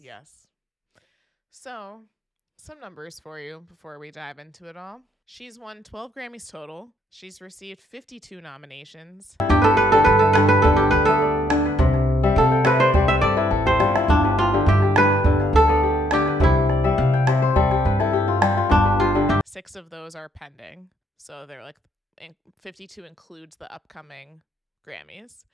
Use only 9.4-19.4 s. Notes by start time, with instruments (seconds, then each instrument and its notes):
Already playing: kora C3 G3 C4 E4 G4 A4
9.49 upright bass G1, kora G2 G4, calabash thump
9.62 kora A4 B4
9.77 kora A4 B4, calabash click
9.92 kora D3 G4 A4
10.05 upright bass G2, kora B4
10.19 kora A4 E5, calabash click
10.33 kora G2 B4, calabash click
10.49 kora B4
10.62 upright bass G1, kora D3 A4, calabash thump
10.76 kora G4, calabash click
10.91 upright bass D2, kora B4
11.05 kora B3 A4 E5, calabash click
11.22 kora D5
11.50 kora D3, calabash click
11.66 kora B4, calabash click
11.79 upright bass C2, kora C3, calabash thump, calabash click
11.94 calabash click
12.23 kora G3 E5
12.36 upright bass C3, kora A4 F5
12.52 kora G5
12.65 kora C3 B4 E5, calabash click
12.80 kora C5 D5
12.94 upright bass C2, kora G3 C5, calabash thump
13.08 kora B4 E5
13.21 upright bass G2, kora A4 D5, calabash click
13.37 kora E4 B4
13.51 upright bass A1, kora A4, calabash thump
13.66 kora G4 C5, calabash thump
13.80 upright bass G1, kora G3 F4, calabash click
13.95 kora E4, calabash click
14.08 upright bass G1, kora G2 D4, calabash thump
14.25 kora B4
14.38 kora F4 G4, calabash click
14.54 kora D3 G4
14.66 upright bass G2, kora G4 E5
14.82 kora G4, calabash click
14.96 kora G2 B4, calabash click
15.24 upright bass G1, kora D3, calabash thump
15.40 kora F5, calabash click
15.53 upright bass D2, kora A4
15.68 kora B3 D5, calabash click
15.83 kora G4
16.11 kora D3 G4, calabash click
16.26 kora B4, calabash click
16.40 upright bass C2, kora C3 E4, calabash thump
16.69 kora D5, calabash click
16.84 kora G3 E5
16.98 upright bass C3, kora F5
17.13 kora G5, calabash click
17.27 kora C3 E5, calabash click
17.42 kora C5
17.56 upright bass C2, kora G3 A4, calabash thump
17.71 kora G4, calabash click
17.85 upright bass G2, kora B4
18.00 kora E4 A4, calabash click
18.13 kora G4
18.28 kora F4
18.42 kora G3 G4, calabash click
18.57 kora F4, calabash click
18.70 upright bass G1, kora G2 D4, calabash thump
18.85 kora B4
19.00 kora F4 G4, calabash click
19.15 kora D3 G4
19.29 upright bass G2, kora G4 E5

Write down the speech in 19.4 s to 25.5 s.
Six of those are pending. So they're like, in- 52 includes the upcoming Grammys.